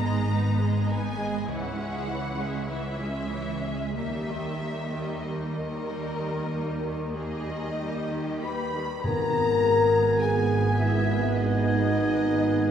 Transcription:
Already playing: G#1 G#2 A#5
0.02 G#3 B3 G#4 D#5
0.29 B3 D#4 B4
0.59 G#3 B3 G#4 D#5
0.87 B3 D#4 B4 G#5
1.16 G#3 B3 G#4 D#5
1.46 C#2 E3 E4 C#5 F#5
1.77 G#3 C#4 G#4 E5
2.07 E3 E4 C#5
2.37 G#3 C#4 G#4 E5
2.67 E3 E4 C#5 E5
2.99 G#3 C#4 G#4 E5
3.31 E3 E4 C#5
3.63 G#3 C#4 G#4 E5
3.95 D#2 G3 A#3 D#4 A#4 E5
4.28 D#3 G3 G4 D#5
4.60 G3 A#3 D#4 A#4
4.93 D#3 G3 G4 D#5
5.23 G3 A#3 A#4 D#5
5.55 D#3 G3
5.87 G3 A#3
6.19 D#3 G3
6.52 G3 A#3
6.83 D#3 G3
7.14 G3 A#3 D#4 G#4 D#5
7.47 D#3 G3
7.78 G3 A#3 G4
8.11 D#3 G3
8.42 G3 A#3 B4 B5
8.75 D#3 G3
9.04 G#1 G#2 B3 G#4 A#4 G#5 A#5
10.20 G#4 G#5
10.77 E4 E5
11.35 D#4 D#5

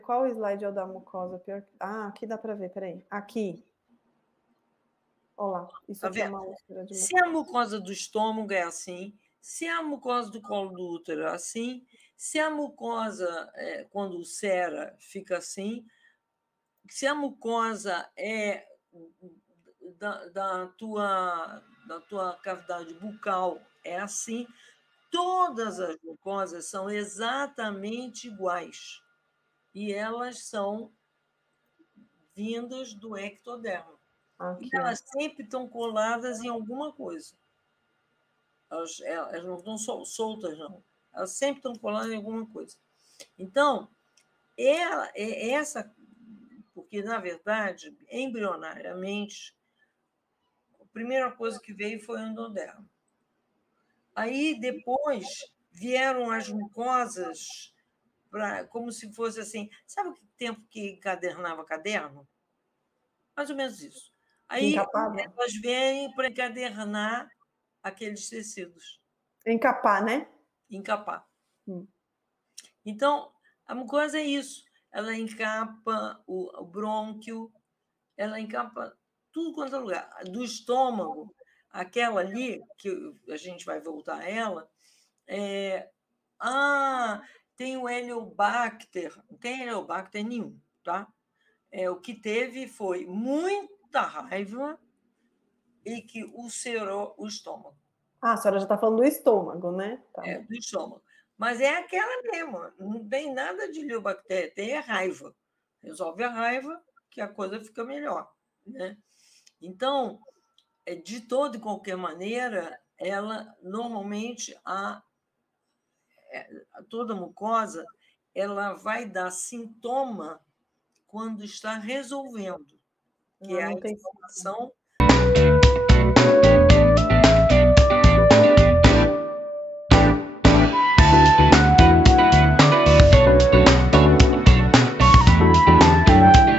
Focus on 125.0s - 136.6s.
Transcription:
Already playing: A3 D4 F#4 B4
125.09 snare, clap, closed hi-hat
125.22 muted clean electric guitar stroke
125.35 D2 A3 D4 F#4, closed hi-hat
125.49 muted clean electric guitar stroke
125.62 muted clean electric guitar stroke, kick, closed hi-hat
125.76 muted clean electric guitar stroke
125.89 B1 A3 D4 F#4, kick, closed hi-hat
126.03 F#4 D5, muted clean electric guitar stroke
126.16 B2 A3 D4 F#4 B4 C#5, snare, clap, closed hi-hat
126.30 muted clean electric guitar stroke
126.43 A1 A3 B3 D4 G4 A#4, closed hi-hat
126.51 B4
126.56 E1, muted clean electric guitar stroke
126.69 A1 B3 D4 G4 D5, kick, closed hi-hat
126.83 muted clean electric guitar stroke
126.96 E5, muted clean electric guitar stroke, closed hi-hat
127.10 A1 B3 D4 G4
127.24 A1, snare, clap, closed hi-hat
127.37 muted clean electric guitar stroke
127.50 B1 B3 D4 G4 D5, closed hi-hat
127.63 muted clean electric guitar stroke
127.77 muted clean electric guitar stroke, kick, closed hi-hat
127.90 B3 D4 G4
128.03 A1 B3 D4 G4, kick, closed hi-hat
128.17 G4 B4, muted clean electric guitar stroke
128.30 A2 A3 D4 G4 B4, muted clean electric guitar stroke, snare, clap, closed hi-hat
128.43 B3 D4 G4
128.57 A1 B3 D4 G4, kick, closed hi-hat
128.71 E1, muted clean electric guitar stroke
128.84 A1 E3 A3 B3 D4 G4 B4, kick, snare, crash
129.91 A1 E3 A3 B3 D4 G4 B4, kick, snare
130.45 A1 E3 A3 B3 D4 G4 B4, kick, snare, crash
130.72 B5
130.98 D2 D3 F#3 B3 E4 F#4 B4 A5, kick, crash
131.12 A3 D4 E4 F#4 B4, muted clean electric guitar stroke
131.25 muted clean electric guitar stroke, closed hi-hat
131.38 D2 A3 D4 E4 F#4 B4
131.52 D2 F#5, muted clean electric guitar stroke, snare, clap, closed hi-hat
131.66 muted clean electric guitar stroke
131.78 E2 A3 D4 E4 F#4 B4, kick, closed hi-hat
131.92 muted clean electric guitar stroke
132.05 F#5, muted clean electric guitar stroke, kick, closed hi-hat
132.19 E4 F#4 B4
132.32 D2 E4 F#4 B4, closed hi-hat
132.45 muted clean electric guitar stroke
132.59 D3 D5, muted clean electric guitar stroke, snare, clap, closed hi-hat
132.72 E4 F#4 B4
132.85 D2 E4 F#4 B4, open hi-hat
132.99 F#1, muted clean electric guitar stroke, kick
133.12 B1 D3 A3 D4 F#4 A4 C#5, kick, closed hi-hat
133.26 A3 C#4 D4 F#4 B4, muted clean electric guitar stroke
133.39 muted clean electric guitar stroke, closed hi-hat
133.53 B1 A3 C#4 D4 F#4 A4 B4 C#5
133.66 B1, snare, clap, closed hi-hat
133.79 muted clean electric guitar stroke
133.93 D2 A3 C#4 D4 F#4 A4 B4 C#5, closed hi-hat
134.06 muted clean electric guitar stroke
134.20 muted clean electric guitar stroke, kick, closed hi-hat
134.33 muted clean electric guitar stroke
134.46 B1 D4 A4 C#5, kick, closed hi-hat
134.59 muted clean electric guitar stroke
134.74 B2, snare, clap, closed hi-hat
134.86 muted clean electric guitar stroke
135.00 B1 D4 A4 C#5 C#6, open hi-hat
135.14 B1, muted clean electric guitar stroke, kick
135.21 A#5
135.27 E2 D3 E3 A3 D4 E4 G4 B5, kick, closed hi-hat
135.40 G3 D4 E4 F#4 A4, muted clean electric guitar stroke
135.54 muted clean electric guitar stroke, closed hi-hat
135.67 E2 G3 A3 D4 E4 F#4 G4 A4
135.80 E2 D3 B3 G4 A5, snare, clap, closed hi-hat
135.94 muted clean electric guitar stroke
136.07 F#2 F#3 G3 A3 D4 E4 G4 A4 G5, kick, closed hi-hat
136.21 G5, muted clean electric guitar stroke
136.34 muted clean electric guitar stroke, kick, closed hi-hat
136.47 A3 D4 G4

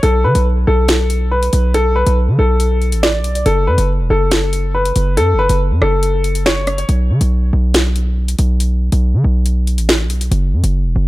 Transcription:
0.03 B1 A4, closed hi-hat
0.24 D3 B4
0.35 B1, closed hi-hat
0.67 B1 A4
0.88 finger snap, snare, closed hi-hat
1.10 closed hi-hat
1.31 B4
1.43 closed hi-hat
1.53 B1, closed hi-hat
1.74 A4, closed hi-hat
1.96 B4
2.07 B1, closed hi-hat
2.28 D3
2.39 B1 A4
2.60 closed hi-hat
2.82 closed hi-hat
2.92 A1, closed hi-hat
3.03 D5, finger snap, snare
3.19 B1
3.24 closed hi-hat
3.35 closed hi-hat
3.46 F#1 A4, closed hi-hat
3.67 F#2 B4
3.78 F#1, closed hi-hat
4.00 E1
4.10 F#1 A4
4.31 finger snap, snare, closed hi-hat
4.53 closed hi-hat
4.75 B4
4.85 closed hi-hat
4.96 F#1, closed hi-hat
5.17 F#2 A4, closed hi-hat
5.33 F#1
5.39 B4
5.49 F#1, closed hi-hat
5.71 F#2
5.82 F#1 A4, cross-stick
6.03 closed hi-hat
6.24 closed hi-hat
6.35 closed hi-hat
6.46 C#5, finger snap, snare
6.67 cross-stick, closed hi-hat
6.78 closed hi-hat
6.89 B1, closed hi-hat
7.10 D3
7.21 B1, closed hi-hat
7.53 B1
7.74 finger snap, snare, closed hi-hat
7.96 closed hi-hat
8.28 closed hi-hat
8.39 B1, closed hi-hat
8.60 closed hi-hat
8.92 B1, closed hi-hat
9.14 D3
9.24 B1
9.46 closed hi-hat
9.67 closed hi-hat
9.78 A1, closed hi-hat
9.89 finger snap, snare
10.05 B1
10.10 closed hi-hat
10.21 closed hi-hat
10.31 F#1, closed hi-hat
10.53 F#2
10.64 F#1, closed hi-hat
10.85 E1
10.96 F#1

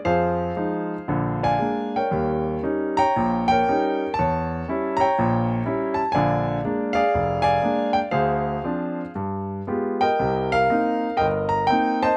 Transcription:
0.05 F2 F3 G#4 C5 F5
0.56 F3 G#3 D#4
1.08 A#1 D3
1.43 D5 F5 G#5
1.59 G#3 A#3 D4
1.96 A#4 C#5 G5
2.11 D#2 G3
2.62 G3 C#4 D#4
2.97 C#5 G5 A#5
3.16 A#1 A#2
3.48 A#4 C#5 G5
3.68 G3 C#4 D#4
4.14 A5
4.19 E2 C#5
4.68 G3 C#4 E4
4.97 C#5 A#5
5.01 G5
5.18 A#1 A#2
5.66 G3 C#4 E4
5.94 A5
6.12 A#1 D3 D5 F5 G#5
6.64 G#3 A#3 D4
6.93 G#4 D5 F5
7.14 F1
7.42 D5 F5 G#5
7.62 G#3 A#3 D4
7.93 G5
8.11 D2 G#4 C5 F5
8.64 F3 C4 D4
9.15 G2
9.67 G#3 B3 F4 G4
10.01 A#4 D#5 G5
10.19 C2 C3
10.52 A#4 F5
10.70 A#3 C4 D#4
11.17 G1 A#4 D#5 G5
11.49 A#5
11.67 A#3 C4 D#4 G5
12.03 C5 D#5 A5

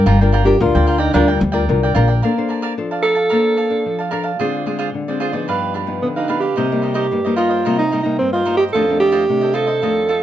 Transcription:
Already playing: D4 F4 A#4
0.06 G1 G3 F4 A#4 D5 G5
0.21 D4 F4 A#4 D5 G5
0.32 F4 A#4 D5 G5
0.45 D4 F4 G4 A#4, muted cavaquinho stroke
0.60 D2 D3 D4 F4 A#4
0.75 D2 A#4 D5 G5
0.87 F4 A#4 D5 G5
0.98 D#4 A#4 D5 G5
1.13 D2 G3 D4 F4 A#4 D5 G5
1.28 A#4 D5 G5
1.40 D2, muted cavaquinho stroke
1.52 D4 F4 A#4 D5 G5
1.68 C2 D3 D4 F4 A#4
1.83 A#4 D5 G5
1.95 A#1 D4 F4 A#4 D5 G5
2.08 A#4 D5 G5
2.22 A#3 D4 A4 A#4 C5 D5 F5 A5
2.38 D4 A4 C5
2.49 A#4 D5 F5 A5
2.62 A#4 D5 F5 A5
2.78 F3 D4 A4 C5
2.91 D5 F5 A5
3.03 A4 A#4 D5 F5 A5
3.15 D5 F5 A5
3.30 A#3 D4 A4 A#4 C5 D5 F5 A5
3.57 D5 F5 A5
3.70 D4 A4 C5
3.86 F3
3.99 D5 F5 A5
4.11 D4 A4 A#4 C5 D5 F5 A5
4.23 D5 F5 A5
4.39 D3 G#3 C4 F4 G#4 C5 D5
4.66 G#3 C4 F4 G#4 C5 D5
4.79 F4 G#4 C5 D5
4.94 D3
5.08 G#3 C4 F4 G#4 C5 D5
5.20 F4 G#4 C5 D5
5.33 F3 B3 D#4 G#4 C5 D5
5.48 G2 D4 G4 B4 F5
5.74 D4 G4 B4 F5
5.87 F3 B3 D#4
6.02 D3 B3
6.16 D#4 G4 B4 F5
6.28 F3 B3 D4 D#4 G4 B4 F5
6.40 G4 B4 F5
6.56 C3 G3 A#3 D#4 A#4 C5 D#5
6.72 G3 A#3 D#4
6.82 D#4 A#4 C5 D#5
6.94 D#4 G4 A#4 C5 D#5
7.11 G2 G3 A#3 D#4
7.25 G3 A#3 D#4 A#4 C5 D#5
7.36 D#4 F4 A#4 C5 D#5
7.49 A#4 C5 D#5
7.65 C3 G3 A#3 D#4 A#4 C5 D#5
7.79 D#4
7.91 G3 A#3 D#4 A#4 C5 D#5
8.03 G3 A#3 D#4
8.19 G2 C4
8.33 F4 A#4 C5 D#5
8.45 G3 A#3 D#4 A#4 C5 D#5
8.57 G4 A#4 C5 D#5
8.73 F2 D#3 A3 D4 F4 A4 C5 D#5
8.90 D#3 A3 D4
9.00 F4 G4 A4 C5 D#5
9.12 F4 A4 C5 D#5
9.29 C3 D#3 A3 D4
9.41 A4 C5 D#5
9.53 F4 A4 C5 D#5
9.67 A4 C5 D#5
9.82 F2 D#3 A3 D4 F4 A4 C5 D#5
10.09 F4 A4 C5 D#5

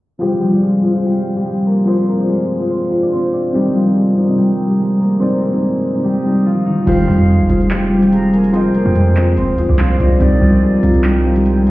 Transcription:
0.19 C3 F3 G3 C4 F4 G4 G#4 C5
0.41 F3 F4
0.51 F3 F4 G#4 D5
0.63 G#3 G#4
0.82 F3 F4 G#4 C5
0.93 F3 F4 C5
1.05 G3 G4
1.36 G3 G4
1.46 G#3 G#4
1.67 A#3 A#4
1.85 F3 C4 F4 G#4 C5
2.09 A#3 A#4
2.17 F3 F4 G#4 D5
2.28 G#3 G#4
2.59 F3 F4 G#4 C5
2.70 C4 C5
2.90 F3 F4 G#4 C5
3.03 D4 D5
3.12 C4 C5
3.33 D4 D5
3.52 C3 D#3 G3 C4 D#4 G4 D5
3.75 F3 F4
3.84 C3 C4 D#4 D5
3.96 G#3 G#4
4.15 C3 C4 D#4 D5
4.26 C3 C4 D#4 D#5
4.37 G3 G4
4.70 G3 G4
4.79 G#3 G#4
5.00 A#3 A#4
5.19 C3 C4 D#4 C5 D5
5.41 A#3 A#4
5.51 C3 C4 D#4 D5
5.62 G#3 G#4
5.93 C3 C4 D#4 D5
6.04 G3 G4
6.23 C3 C4 D#4 D5
6.46 F3 F4
6.66 D#3 D#4
6.86 F1 C3 F3 G3 C4 F4 G4 G#4 C5 F5, closed hi-hat, crash
7.07 F2 F3 F4
7.29 G#3 G#4
7.40 G#1
7.48 F1 F3 F4 G#4 C5, closed hi-hat
7.61 closed hi-hat
7.71 G3 G4, clap, closed hi-hat
7.90 F3 F4 G#4 C5
8.02 G3 G4, closed hi-hat
8.12 G#3 G#4 A#5, closed hi-hat
8.33 A#3 A#4 G#5, closed hi-hat
8.44 closed hi-hat
8.52 F3 C4 F4 G#4 C5 D#5 G5, closed hi-hat
8.75 A#3 A#4, closed hi-hat
8.86 F2
8.95 G#3 G#4, closed hi-hat
9.15 F3 F4 G#4 C5, clap, closed hi-hat
9.37 D#1 C4 C5, closed hi-hat
9.53 F2 F3
9.58 F4 G#4 C5, closed hi-hat
9.69 C2 D4 D5
9.78 C4 C5 F5, clap
9.98 C2 F3 D4 F4 G#4 C5 D5 D#5, closed hi-hat
10.19 C2 C3 D#3 G3 C4 D#4 G4 D5, closed hi-hat
10.41 C2 F3 F4
10.62 G#3 G#4
10.81 C2 C3 C4 D#4 F4, closed hi-hat
10.94 closed hi-hat
11.04 G3 G4, clap, closed hi-hat
11.23 C3 C4 D#4 F5
11.36 G3 G4, closed hi-hat
11.45 G#3 G#4 G5, closed hi-hat
11.66 A#4 F5, closed hi-hat

